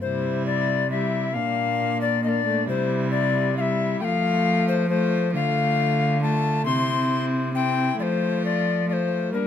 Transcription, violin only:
0.03 E4
0.91 E4
1.35 D4
2.23 D4
2.67 E4
3.56 E4
4.01 F4
4.90 F4
5.33 F4
6.23 F4
6.67 E4
7.56 E4
8.00 F4
8.89 F4
9.34 D4

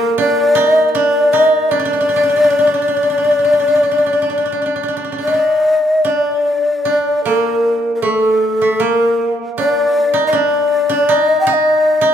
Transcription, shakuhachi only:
Already playing: A#4
0.19 D5
0.58 D#5
0.89 D#5
0.96 D5
1.33 D#5
1.70 D5
5.22 D#5
6.05 D#5
6.16 D5
7.25 A#4
7.95 A#4
8.02 A4
8.83 A#4
9.59 D5
10.27 D#5
10.36 D5
11.12 D#5
11.41 G5
11.50 D#5 G5

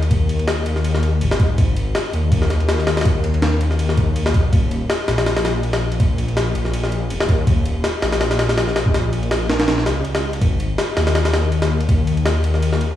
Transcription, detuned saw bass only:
Already playing: D#2
0.66 D#2
1.21 G#1
1.40 G#2
1.58 G#1
2.13 D#2
3.61 D#2
4.34 B1
4.53 D#1
5.08 A#1
6.55 A#1
7.10 D#1
7.29 D#2
7.47 D#1
8.02 A#1
9.49 A#1
9.86 C#2
10.41 G#1
10.97 D#2
12.44 D#2

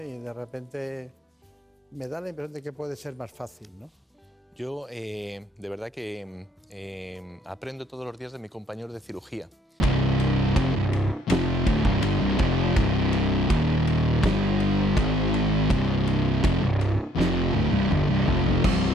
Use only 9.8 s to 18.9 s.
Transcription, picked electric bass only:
9.83 C1
10.56 F1
10.75 C1
11.30 F1
11.67 D1
11.85 C1
12.03 G1
12.22 C1
12.40 F1
12.76 C1
13.50 D#1
14.23 G1
14.97 G#1
15.71 C1
16.44 F1
16.62 C1
17.17 F1
17.54 D1
17.72 C1
17.90 G1
18.09 C1
18.28 F1
18.65 C1

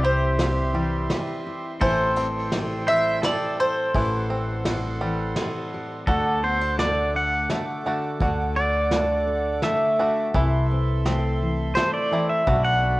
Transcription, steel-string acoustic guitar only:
Already playing: C3 E3 G3 E4
0.03 C4
0.39 G3
0.73 E3 C4
1.46 E4
1.80 A2 E3 G3 C4 G4
2.17 C4
2.53 G3
2.88 E3 C4
3.60 G4
3.95 A2 G4
4.31 C4
4.67 G3
5.02 E3 C4
5.74 G4
6.08 D2 F#4
6.44 B3
6.61 D4
6.80 A3
7.15 D3
7.51 A3
7.86 D3
8.21 D2 F#4
8.57 D4
8.92 A3
9.28 D3
9.64 A3
9.99 D3
10.35 C3 E4
10.71 C4
11.07 A3
11.41 E3
11.77 A3
12.11 E3
12.47 B2 F#4
12.83 D4

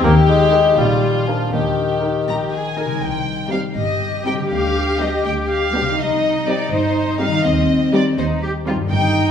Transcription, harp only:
Already playing: D#4 D#5
0.04 D#3
0.28 D#4
0.53 D#4 A#4
0.77 A#2
1.03 G#3
1.27 D4 A#4
1.52 D#3
1.77 D#4
2.02 G4
2.27 D#5
2.53 A#5
2.77 D#5
2.85 C3
2.89 G3
2.94 D#4
2.98 C5
4.33 D3
4.38 G3
4.42 D4
4.47 B4
5.81 C3
5.85 G3
5.90 D#4
5.94 C5
7.27 D#3
7.32 G3
7.36 D#4
7.41 C5
8.73 G2
8.77 G3
8.82 D#4
8.86 A#4

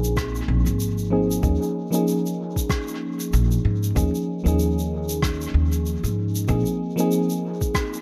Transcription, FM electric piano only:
Already playing: F3 A#3 C4 D#4 G#4
1.10 F3 A#3 C4 D#4 G#4
1.42 F3 A#3 C#4 D#4 G#4
1.91 F3 A#3 C#4 D#4
1.95 G#4
3.95 F3 A#3 C#4 D#4 G#4
4.44 F3 A#3 C#4 D#4
4.48 G#4
6.48 F3 A#3 C4 D#4 G#4
6.96 F3 A#3 C4 D#4
7.00 G#4

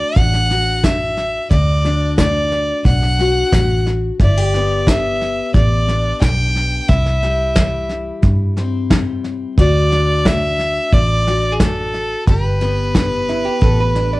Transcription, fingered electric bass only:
0.16 A1
1.51 D2
2.85 B1
3.53 A1
4.19 G1
5.54 A1
6.22 B1
6.89 C2
8.23 G2
9.58 D2
10.93 A1
12.27 G1
13.62 A1

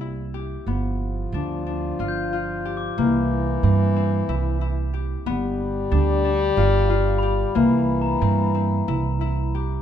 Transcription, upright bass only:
Already playing: C2
0.66 G1
1.32 D2
1.99 G1
2.98 C2
3.63 G2
4.29 C2
5.26 G1
5.92 D2
6.57 G1
7.56 C2
8.21 G2
8.88 C2

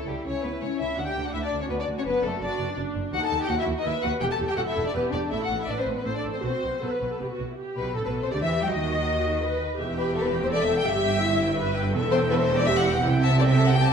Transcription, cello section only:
0.07 C#2
0.25 C#2
0.44 C#2
0.61 C#2
0.80 C#2
0.98 D2
1.16 D2
1.34 D2
1.52 D2
1.70 D2
1.87 D2
2.06 F#2
2.24 F#2
2.42 F#2
2.60 F#2
2.77 F#2
2.95 F#2
3.12 D#2
3.31 D#2
3.48 D#2
3.66 D#2
3.85 D#2
4.03 D#2
4.21 E2
4.40 E2
4.58 E2
4.76 E2
4.95 E2
5.13 E2
5.32 A2
5.50 A2
5.67 A2
5.87 A2
6.05 A2
6.24 A2
6.43 B2
6.62 B2
6.82 B2
7.01 B2
7.20 B2
7.39 B2
7.77 B2
7.96 A2
8.05 B2
8.23 C3
8.33 D3
8.42 E3
8.61 G3
8.71 D#3
9.79 E2
10.87 G2
11.94 E2
13.03 C3

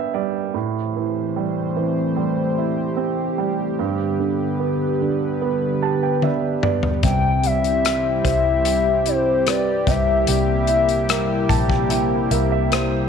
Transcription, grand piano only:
Already playing: G2 D3 G3 B3 D4 E5 G5 B5
0.14 G3 D5
0.54 A2
0.96 E3
1.36 G3
1.76 E3
2.16 G3
2.58 E4
2.97 C4
3.38 G3
3.79 G2
4.19 D3
4.60 B3
5.01 D3
5.42 B3
5.83 G4 A5
6.03 G5
6.23 D4 E5
6.63 B3 D5
7.03 C3
7.44 G3
7.84 E4
8.24 C5
8.65 G4
9.06 E4
9.47 B4
9.87 C3
10.28 G3
10.68 E4
11.10 A#4
11.49 G4 A5
11.70 G5
11.90 E4 G5
12.31 A#4 E5
12.52 E5
12.72 G4 C5

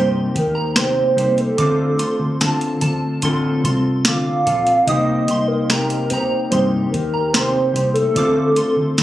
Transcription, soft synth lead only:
0.37 A#4
0.77 C5
1.40 A4
4.07 F5
4.87 D#5
5.48 A#4
6.10 C5
6.50 C5
6.91 A#4
7.33 C5
7.94 A4

